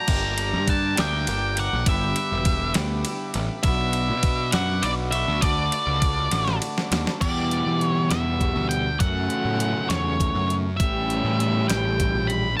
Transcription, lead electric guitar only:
Already playing: A#5
0.70 A5
1.00 G5
1.60 F#5
1.89 E5
3.63 E5
4.52 F#5
4.82 D5
5.11 E5
5.41 D5
7.21 D5
7.84 C#5
8.10 E5
8.69 G5
9.00 F#5
9.89 C#5
10.77 E5
11.68 G5
12.27 B5
12.57 A5

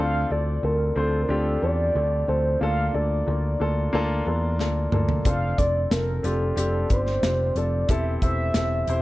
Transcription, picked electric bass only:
Already playing: D2
0.31 D2
0.63 D2
0.96 D2
1.29 D2
1.62 E2
1.95 D2
2.28 D2
2.61 D2
2.94 D2
3.28 D2
3.60 D2
3.94 D2
4.27 E2
4.59 D2
4.92 D2
5.26 F1
5.58 F1
5.91 F1
6.24 F1
6.57 F1
6.90 G1
7.23 F1
7.55 F1
7.89 E1
8.22 E1
8.55 E1
8.88 E1

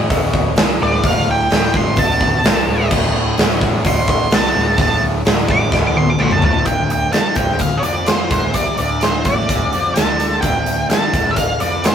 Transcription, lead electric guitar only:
0.83 D5
1.06 F5
1.31 G5
1.77 C6
1.99 A5
3.87 C6
4.10 C6
4.34 A5
4.81 A5
5.51 D6
5.87 D6
5.98 C6
6.10 D6
6.20 A5 C6
6.32 A5
6.45 A5
6.66 G5
6.92 G5
7.13 A5
7.37 G5
7.61 F5
7.77 C#5
7.84 D5
8.07 C5
8.32 C5
8.54 D5
8.79 D5
9.03 C5
9.25 D5
9.94 A5
10.41 G5
10.90 A5
11.31 E5
11.36 F5
11.61 D5
11.85 C5

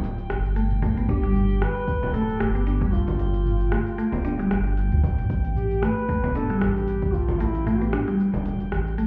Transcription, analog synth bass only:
Already playing: D1
0.30 G1
0.97 G1
1.09 G1
2.03 D1
2.40 G1
3.08 G1
3.19 G1
4.13 D1
4.51 G1
4.92 D2
5.04 D1
5.18 F1
5.30 A1
6.24 E1
6.61 A1
7.29 A1
7.40 A1
8.34 E1
8.72 A1

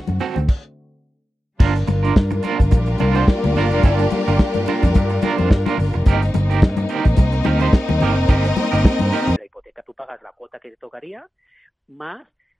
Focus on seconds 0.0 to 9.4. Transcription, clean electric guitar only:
0.09 muted clean electric guitar stroke
0.20 C4 F#4 A4
0.36 muted clean electric guitar stroke
1.60 D4 F4 A#4
1.87 muted clean electric guitar stroke
2.03 D4 F4 A#4
2.31 muted clean electric guitar stroke
2.43 D4 F4 A#4
2.59 muted clean electric guitar stroke
2.71 muted clean electric guitar stroke
2.88 muted clean electric guitar stroke
3.00 D4 F4 A#4
3.16 D4 F4 C5
3.44 muted clean electric guitar stroke
3.57 D4 F4 A#4
3.72 D4 F4 A#4
3.84 D4 F4 A#4
4.00 muted clean electric guitar stroke
4.12 muted clean electric guitar stroke
4.28 D4 F4 A#4
4.56 muted clean electric guitar stroke
4.68 D4 F4 A#4
4.84 muted clean electric guitar stroke
4.96 muted clean electric guitar stroke
5.11 muted clean electric guitar stroke
5.23 D4 F4 A#4
5.38 D4 F4 C5
5.50 muted clean electric guitar stroke
5.66 D4 F4 A#4
5.94 muted clean electric guitar stroke
6.07 D#4 G4 A#4
6.22 muted clean electric guitar stroke
6.34 muted clean electric guitar stroke
6.50 D#4 G4 A#4
6.78 muted clean electric guitar stroke
6.89 D#4 G4 A#4
7.06 muted clean electric guitar stroke
7.18 muted clean electric guitar stroke
7.33 muted clean electric guitar stroke
7.45 D#4 G4 A#4
7.62 D#4 G4 C5
7.89 muted clean electric guitar stroke
8.02 D#4 G4 A#4
8.17 muted clean electric guitar stroke
8.29 D#4 G4 A#4
8.45 muted clean electric guitar stroke
8.57 muted clean electric guitar stroke
8.72 D#4 G4 A#4
9.00 muted clean electric guitar stroke
9.13 D#4 G4 A#4
9.28 muted clean electric guitar stroke

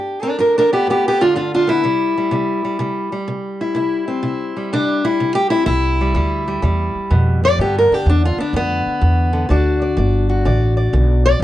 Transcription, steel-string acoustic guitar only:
Already playing: G2 G4
0.23 D4 A#4
0.39 G2 D4 A#4
0.58 D4 A#4
0.73 B3 G4
0.87 G2 B3 G4
1.08 B3 G4
1.21 D3 D4 F4
1.35 G2 D4 F4
1.54 D4 F4
1.67 B3 E4
1.84 C3 G3
2.18 G3
2.31 C3 G3
2.65 G3
2.79 C3 G3
3.12 G3
3.28 C3
3.61 E4
3.75 C3 E4
4.08 C4
4.23 C3 E4
4.57 G3
4.73 C3 D4
5.05 G3 E4
5.20 C3
5.35 G4
5.50 C4 E4
5.66 C3 E4
6.01 G3
6.15 C3 G3
6.48 G3
6.62 C3 G3
7.11 B2
7.44 A2 D5
7.59 G2 D3 B3 D4 G4
7.78 A#4
7.92 D4 G4
8.07 G2 D4
8.25 F4
8.38 B3 D4
8.54 G2 B3
9.01 G2
9.33 D3
9.49 D3 D4 F#4 D5
9.82 D5
9.97 D3 D5
10.29 F#4
10.45 D3 D5
10.77 D5
10.93 D3
11.26 D5

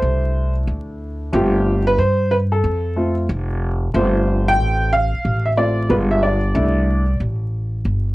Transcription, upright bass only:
0.02 C2
0.67 D2
1.33 G1
1.98 G2
2.64 F2
3.29 F1
3.94 G1
4.59 A1
5.13 muted upright bass stroke
5.25 A1
5.90 G1
6.55 C2
7.20 A1
7.85 G1

